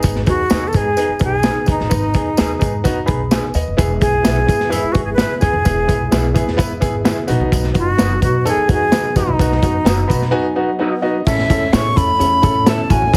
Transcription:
Already playing: B3 D#4 G#4
0.03 G#1, kick, closed hi-hat, tambourine
0.16 snare
0.26 D#2 B3 D#4 F#4 G#4, kick, closed hi-hat, tambourine
0.50 D#2 B3 D#4 G#4 B4 D#5, snare, closed hi-hat, tambourine
0.68 A4
0.73 G#2 B3 D#4 G#4, kick, closed hi-hat, tambourine
0.97 B3 D#4 G#4, closed hi-hat, tambourine
1.09 muted upright bass stroke
1.19 B1 B3 D#4 G#4, kick, closed hi-hat, tambourine
1.24 G#4
1.43 B3 D#4 G#4 B4 D#5, snare, closed hi-hat, tambourine
1.66 D#2 B3 D#4 G#4, kick, closed hi-hat, tambourine
1.71 D#4
1.80 A1, snare
1.89 G#1 B3 D#4 B4, kick, closed hi-hat, tambourine
2.14 D#2 B3 D#4 G#4, kick, closed hi-hat, tambourine
2.37 D#2 B3 D#4 G#4 B4 D#5, snare, closed hi-hat, tambourine
2.59 G#2 B3 D#4 G#4, kick, closed hi-hat, tambourine
2.84 B3 D#4 F#4, kick, closed hi-hat, tambourine
2.97 muted upright bass stroke
3.06 B1 B3 D#4 G#4 B5, kick, closed hi-hat, tambourine
3.31 D#4 G#4 B4 D#5 G#5, snare, closed hi-hat, tambourine
3.54 D#2 B4 D#5, closed hi-hat, tambourine
3.68 F1
3.77 E1 G#3 B3 E4 G#4, kick, closed hi-hat, tambourine, muted conga
4.00 B1 B3 E4 G#4, kick, closed hi-hat, tambourine, muted conga
4.23 B1 B3 E4 G#4 B4 E5, snare, closed hi-hat, tambourine, high conga
4.47 E2 B3 E4 G#4, kick, closed hi-hat, tambourine, muted conga
4.60 snare
4.69 B3 E4 G#4, closed hi-hat, tambourine, muted conga, low conga
4.83 muted upright bass stroke
4.92 G#1 B3 E4 F#4 G#4, kick, closed hi-hat, tambourine, low conga
5.04 G#4
5.13 B4
5.18 B3 E4 G#4 B4 E5, snare, closed hi-hat, tambourine, high conga
5.39 C#2 B3 E4 G#4, kick, closed hi-hat, tambourine
5.53 F1, high conga
5.65 E1 B3 E4 G#4, kick, closed hi-hat, tambourine, muted conga
5.87 B1 B3 E4 G#4, kick, closed hi-hat, tambourine, muted conga
6.11 B1 B3 E4 G#4 B4 E5, snare, closed hi-hat, tambourine, high conga
6.34 E2 B3 E4 G#4, kick, closed hi-hat, tambourine, muted conga
6.48 snare
6.57 B3 E4 B4, kick, closed hi-hat, tambourine, muted conga, low conga
6.69 muted upright bass stroke
6.80 G#1 B3 E4 G#4, kick, closed hi-hat, tambourine, low conga
7.04 B3 E4 G#4 B4 E5, snare, closed hi-hat, tambourine, high conga
7.27 B1 F#3 B3 D#4 F#4, closed hi-hat, tambourine
7.40 C2, high conga
7.52 B1, kick, closed hi-hat, tambourine, muted conga
7.63 snare
7.74 F#1 B3 D#4 F#4, kick, closed hi-hat, tambourine, muted conga
7.78 F#4
7.97 F#1 B3 D#4 F#4 B4 D#5, snare, closed hi-hat, tambourine, high conga
8.22 B2 B3 D#4 F#4, kick, closed hi-hat, tambourine
8.45 B3 D#4 G#4 A4, closed hi-hat, tambourine, muted conga, low conga
8.57 muted upright bass stroke
8.68 D#2 B3 D#4 F#4, kick, closed hi-hat, tambourine, low conga
8.73 G#4
8.92 B3 D#4 F#4 B4 D#5, snare, closed hi-hat, tambourine, high conga
9.16 F#2 B3 D#4 F#4, kick, closed hi-hat, tambourine
9.27 C2, high conga
9.39 B1 B3 D#4 F#4, kick, closed hi-hat, tambourine, muted conga
9.52 snare
9.62 B3 D#4 F#4, kick, closed hi-hat, tambourine, muted conga
9.84 F#1 B3 D#4 F#4 B4 D#5, snare, closed hi-hat, tambourine, high conga
10.08 B2 B3 D#4 F#4 B5, kick, closed hi-hat, tambourine, muted conga
10.22 snare
10.31 B3 D#4 F#4 G#5
10.55 B3 D#4 F#4 F#5
10.79 B3 D#4 F#4 B4 D#5 F#5
11.02 B3 D#4 F#4 D#5
11.26 A1 A3 C#4 E4 A4 E5, kick, crash, tambourine, muted conga
11.38 snare
11.50 C#2 C#4 E4 A4, kick, closed hi-hat, tambourine, muted conga
11.72 A2 C#4 E4 G#4 A4 C#5 E5 C#6, snare, closed hi-hat, tambourine, high conga
11.95 E2 C#4 E4 A4 B5, kick, closed hi-hat, tambourine, muted conga
12.19 E2 C#4 E4 A4, closed hi-hat, tambourine, muted conga
12.42 A2 C#4 E4 A4, kick, closed hi-hat, tambourine, low conga
12.66 C#4 E4 A4 C#5 E5 A5, snare, closed hi-hat, tambourine, high conga
12.90 A1 C#4 E4 F#4 G#5, kick, closed hi-hat, tambourine
13.02 high conga
13.12 G#3 C4 D#4 G#4, kick, closed hi-hat

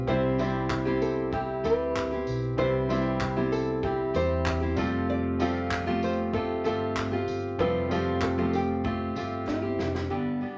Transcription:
0.07 C2 C3 G3 C4 E4 G4 C5, kick
0.38 C3 G3 C4 E4 G4 C5, tambourine
0.70 kick, clap
0.85 C3 G3 C4 E4 G4
1.02 A4, tambourine
1.32 G3 C4 E4 G4, kick
1.64 D2 G3 C4 E4 G4 B4, tambourine
1.96 kick, clap
2.11 C4 E4 G4
2.27 B1, tambourine
2.57 C2 C3 G3 C4 E4 G4 B4 C5, kick
2.88 C3 G3 C4 E4 G4 C5, tambourine
3.21 kick, clap
3.36 C3 G3 C4 E4 G4
3.52 A4, tambourine
3.83 G3 C4 E4 G4, kick
4.14 E2 G3 C4 E4 G4 C5, tambourine
4.46 kick, clap
4.60 C4 E4 G4
4.75 F1 F3 G3 A3 C4 F4 G4 A4, kick, tambourine
5.10 D5
5.38 F3 G3 A3 C4 F4 G4 A4, tambourine
5.71 kick, clap
5.86 F3 A3 C4 F4 G4
6.03 C5, tambourine
6.33 A3 C4 F4 G4 A4, kick
6.64 G1 A3 C4 F4 G4 A4, tambourine
6.96 kick, clap
7.12 C4 F4 G4
7.27 G1, tambourine
7.58 F1 F3 G3 A3 C4 F4 G4 A4 B4, kick
7.89 F3 G3 A3 C4 F4 A4, tambourine
7.93 G4
8.21 A4, kick, clap
8.38 F3 A3 C4 F4 G4
8.53 G4, tambourine
8.84 A3 C4 F4 G4, kick
9.15 G1 A3 C4 F4 G4, tambourine
9.48 E4, kick, snare
9.62 C4 G4
9.79 F1, snare
9.95 D4, snare
10.10 G2 D3 G3 B3 D4 G4
10.41 G3 B3 D4 G4

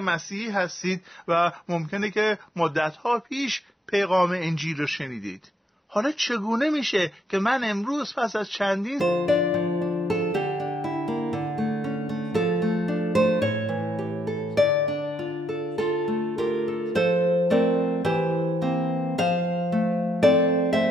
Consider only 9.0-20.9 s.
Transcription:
Already playing: D3 F3 D4
9.00 F4 C5
9.28 D4 D5
9.54 F3
9.82 D4
10.10 F4 A4
10.34 D3 G4
10.60 D4
10.84 E4
11.08 A#3
11.33 D3
11.58 A3
11.84 C#4
12.09 A3
12.34 F3 A4
12.62 A3
12.88 D4
13.15 A3 C5
13.42 A2 C#5
13.69 E3
13.99 G4
14.27 A4
14.57 D3 D5
14.88 D4
15.19 F4
15.49 A4
15.78 F4 A4
16.08 A3
16.38 F4 G4 A#4
16.68 A4
16.95 F3 A4 C5
17.50 A3 C4 A#4 D5
18.04 E3 G4 C5
18.62 A#3 C4
19.18 F3 C5 F5
19.72 A3
20.23 C4 A4 D5
20.73 A3 C5 E5

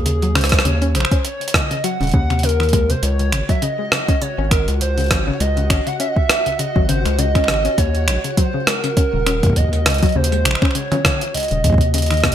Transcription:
Already playing: D#2
0.06 C#3 G#4, closed hi-hat
0.22 F#3, closed hi-hat
0.35 C#2 C#3 C5, finger snap, cross-stick, closed hi-hat
0.38 closed hi-hat
0.41 cross-stick, closed hi-hat
0.44 closed hi-hat
0.45 closed hi-hat
0.49 G#3, kick, cross-stick, closed hi-hat
0.52 closed hi-hat
0.59 cross-stick
0.65 D#2 C#3 C#5, closed hi-hat
0.82 C#4, closed hi-hat
0.95 A#1 C#3 C5, finger snap, closed hi-hat
1.00 finger snap
1.05 finger snap
1.11 C#4, kick, closed hi-hat
1.25 C#5, closed hi-hat
1.41 closed hi-hat
1.48 closed hi-hat
1.54 C#2 D#5, kick, cross-stick, mid tom
1.71 C#3, closed hi-hat
1.84 F#3 F#5, closed hi-hat
2.01 D#1 C#3, closed hi-hat
2.03 closed hi-hat
2.07 closed hi-hat
2.09 closed hi-hat
2.12 D#2 C#3, kick, closed hi-hat
2.30 C3, finger snap, closed hi-hat
2.39 closed hi-hat
2.43 C#3 A#4, closed hi-hat
2.49 closed hi-hat
2.60 D#3, finger snap, closed hi-hat
2.63 closed hi-hat
2.69 closed hi-hat
2.73 G#3, kick, closed hi-hat
2.90 C3 C5, closed hi-hat
3.03 C#2 F#4 C#5 F#5, closed hi-hat
3.19 C#2, closed hi-hat
3.32 G#1 C#3, finger snap, closed hi-hat
3.49 F#3 E5, kick, closed hi-hat
3.62 C#3 D#5, closed hi-hat
3.79 G#3
3.92 C#3, cross-stick
4.08 C#4, kick, closed hi-hat
4.22 C#3 C#5, closed hi-hat
4.38 G#1 C#4
4.51 A#4, finger snap, kick, closed hi-hat
4.68 C#2, closed hi-hat
4.81 C#2 C5, closed hi-hat
4.98 C#3, closed hi-hat
5.00 closed hi-hat
5.04 closed hi-hat
5.06 closed hi-hat
5.09 finger snap, cross-stick, closed hi-hat
5.11 G#1 F#3, kick, closed hi-hat
5.27 C#3 C#5
5.40 C#2 G#3 D#5, closed hi-hat
5.57 C#3, closed hi-hat
5.70 G#1 C#4, finger snap, kick, closed hi-hat
5.87 C#3 F#5, closed hi-hat
6.00 C#4 E5, closed hi-hat
6.08 D#5
6.15 E5, kick
6.30 cross-stick, closed hi-hat
6.46 C#2, closed hi-hat
6.59 C#3 D#5, closed hi-hat
6.76 G#1 F#3, kick
6.89 C#3 C5, closed hi-hat
7.06 C#2 G#3, finger snap, closed hi-hat
7.19 C#3 D#5, closed hi-hat
7.35 C#4, finger snap, kick, closed hi-hat
7.44 finger snap
7.48 G#1 C#3, cross-stick, closed hi-hat
7.54 finger snap
7.65 C#4, closed hi-hat
7.78 D#2 C#5, kick, closed hi-hat
7.95 closed hi-hat
8.08 A#1 C#2, finger snap, closed hi-hat
8.24 C#3, closed hi-hat
8.37 F#3 C5, kick, closed hi-hat
8.54 C#3
8.67 G#3 A#4, cross-stick, closed hi-hat
8.84 C#3, closed hi-hat
8.97 C#4, kick, closed hi-hat
9.13 D#1 C#3
9.27 C#4, finger snap, closed hi-hat
9.43 D#2, kick, closed hi-hat
9.46 kick
9.50 kick
9.53 D#5, kick, closed hi-hat
9.56 kick
9.60 kick
9.65 kick
9.69 kick
9.73 C#2, closed hi-hat
9.86 C#2 C#3, finger snap, cross-stick, closed hi-hat
9.90 closed hi-hat
9.94 closed hi-hat
9.98 closed hi-hat
10.03 F#3, kick, closed hi-hat
10.06 closed hi-hat
10.09 closed hi-hat
10.12 D#2 C#3 C5, closed hi-hat
10.24 closed hi-hat
10.32 G#3, closed hi-hat
10.45 A#1 C#3, finger snap, closed hi-hat
10.51 finger snap
10.55 finger snap
10.62 C#4, finger snap, kick
10.65 finger snap
10.71 finger snap
10.75 C#3 C#5, closed hi-hat
10.92 C#4, closed hi-hat, mid tom
11.05 kick, cross-stick, closed hi-hat, mid tom
11.21 closed hi-hat
11.34 C#2 D#5, closed hi-hat
11.37 closed hi-hat
11.40 closed hi-hat
11.43 closed hi-hat
11.44 closed hi-hat
11.48 D#1, closed hi-hat
11.51 C#3, closed hi-hat
11.64 D#2 C#3, kick, closed hi-hat
11.67 kick
11.70 kick
11.72 kick
11.74 kick
11.78 C3, kick, closed hi-hat
11.94 C#3 D#5, closed hi-hat
11.98 closed hi-hat
12.02 closed hi-hat
12.06 closed hi-hat
12.10 D#3, finger snap, closed hi-hat
12.14 closed hi-hat
12.17 closed hi-hat
12.20 C3, kick, cross-stick, closed hi-hat
12.24 closed hi-hat

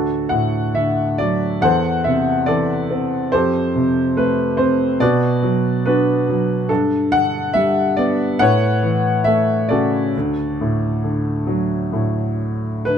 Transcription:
Already playing: D2 D4 F#4 A4
0.29 A2 F#5
0.75 D3 E5
1.18 F#3 D5
1.61 E2 A4 C5 F#5
2.04 C3 E5
2.46 E3 A4 D5
2.91 C4
3.32 F2 G4 A4 C5
3.75 C3
4.17 A3 B4
4.57 C4 C5
5.00 B2 F#4 B4 D5
5.43 F#3
5.86 B3 D4 F#4 B4
6.29 F#3
6.69 G2 D4 A4
7.12 D3 F#5
7.53 G3 E5
7.97 B3 D5
8.39 A2 B4 C#5 F#5
8.83 E3
9.24 A3 E5
9.69 C#3 F#4 A4 D5
10.17 D2
10.61 A2
11.04 D3
11.47 F#3
11.93 A2
12.85 D3 B4

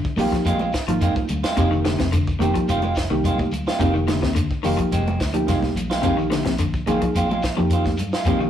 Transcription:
0.04 muted fingered electric bass stroke, kick, shekere
0.17 A#1 D#3 G#3 A#3 C4 D#4 F4 G4, muted clean electric guitar stroke, open hi-hat, high conga, low conga, shekere
0.31 F3, muted clean electric guitar stroke, kick, snare, closed hi-hat, shekere
0.45 A#1 D#3 G#3 C4 F4, closed hi-hat, low conga, shekere
0.59 G#3 C4 F4, high conga, shekere
0.73 muted clean electric guitar stroke, kick, snare, closed hi-hat, shekere
0.88 G#1 F3 A#3 D#4 F4, closed hi-hat, shekere
1.01 D#3 G#3 C4 F4, closed hi-hat, low conga, shekere
1.15 muted clean electric guitar stroke, kick, high conga, shekere
1.28 D2, muted clean electric guitar stroke, closed hi-hat, low conga, shekere
1.44 G#3 C4 F4, muted fingered electric bass stroke, snare, closed hi-hat, high conga, shekere
1.56 F1 C3 D#3 G#3 A#3 C4 D#4 F4 G4, kick, closed hi-hat, shekere
1.71 D#3, muted clean electric guitar stroke, shekere
1.85 D3, muted clean electric guitar stroke, snare, closed hi-hat, high conga, shekere
1.99 F1 C3, muted clean electric guitar stroke, kick, snare, closed hi-hat, high conga, shekere
2.12 D3, muted clean electric guitar stroke, closed hi-hat, high conga, shekere
2.27 kick, shekere
2.39 F1 D#3 A#3 C4 D#4 G4, muted clean electric guitar stroke, closed hi-hat, high conga, low conga, shekere
2.54 F3, muted clean electric guitar stroke, kick, closed hi-hat, shekere
2.69 F1 D#3 C4 F4, muted clean electric guitar stroke, closed hi-hat, low conga, shekere
2.82 G#3 C4 F4, high conga, shekere
2.95 muted clean electric guitar stroke, kick, snare, closed hi-hat, shekere
3.10 C2 D#3 A#3 D#4 G4, shekere
3.24 D#3 G#3 C4 F4, closed hi-hat, low conga, shekere
3.39 muted clean electric guitar stroke, kick, high conga, shekere
3.52 D2, muted clean electric guitar stroke, closed hi-hat, low conga, shekere
3.66 G#3 C4 F4, snare, high conga, shekere
3.79 F1 C3 D#3 A#3 C4 D#4 F4 G4, muted clean electric guitar stroke, kick, closed hi-hat, shekere
3.94 D#3, muted clean electric guitar stroke, shekere
4.08 D3, muted clean electric guitar stroke, snare, closed hi-hat, high conga, shekere
4.22 D#2 C3, muted clean electric guitar stroke, kick, snare, shekere
4.35 D3, muted clean electric guitar stroke, closed hi-hat, high conga, shekere
4.50 muted fingered electric bass stroke, kick, shekere
4.63 F1 D#3 G#3 A#3 D#4 F4 G4, muted clean electric guitar stroke, open hi-hat, high conga, low conga, shekere
4.77 F3, muted clean electric guitar stroke, kick, closed hi-hat, shekere
4.92 F1 D#3 G#3 C4, muted clean electric guitar stroke, closed hi-hat, low conga, shekere
5.06 G#3 C4, high conga, shekere
5.20 D2, muted clean electric guitar stroke, kick, snare, closed hi-hat, shekere
5.33 F3 A#3 D#4 G4, closed hi-hat, shekere
5.47 C2 D#3 G#3 C4 F4, snare, closed hi-hat, low conga, shekere
5.62 muted clean electric guitar stroke, kick, snare, high conga, shekere
5.75 A#1, muted clean electric guitar stroke, closed hi-hat, low conga, shekere
5.90 G#3 C4 F4, snare, closed hi-hat, high conga, shekere
6.02 A#1 C3 D#3 G#3 A#3 C4 D#4 F4 G4, kick, closed hi-hat, shekere
6.17 D#3, muted clean electric guitar stroke, shekere
6.30 D3, muted clean electric guitar stroke, snare, closed hi-hat, high conga, shekere
6.45 A#1 C3, muted clean electric guitar stroke, kick, snare, closed hi-hat, high conga, shekere
6.58 D3, muted clean electric guitar stroke, closed hi-hat, shekere
6.74 kick, shekere
6.87 A#1 D#3 G#3 A#3 C4 D#4 F4 G#4, closed hi-hat, high conga, low conga, shekere
7.02 F3, muted clean electric guitar stroke, kick, closed hi-hat, shekere
7.15 A#1 C4 F4, muted clean electric guitar stroke, closed hi-hat, low conga, shekere
7.30 G#3 C4 F4, high conga, shekere
7.43 muted clean electric guitar stroke, kick, snare, closed hi-hat, shekere
7.57 F2 F3 A#3 D#4 G4, shekere
7.70 D#3 C4 F4, closed hi-hat, shekere
7.84 muted clean electric guitar stroke, kick, snare, high conga, shekere
7.98 G2, muted clean electric guitar stroke, closed hi-hat, low conga, shekere
8.12 G#3 F4, muted clean electric guitar stroke, snare, shekere
8.25 A#1 C3 D#3 G#3 A#3 C4 D#4 F4 G4, kick, closed hi-hat, shekere
8.40 D#3, muted clean electric guitar stroke, shekere

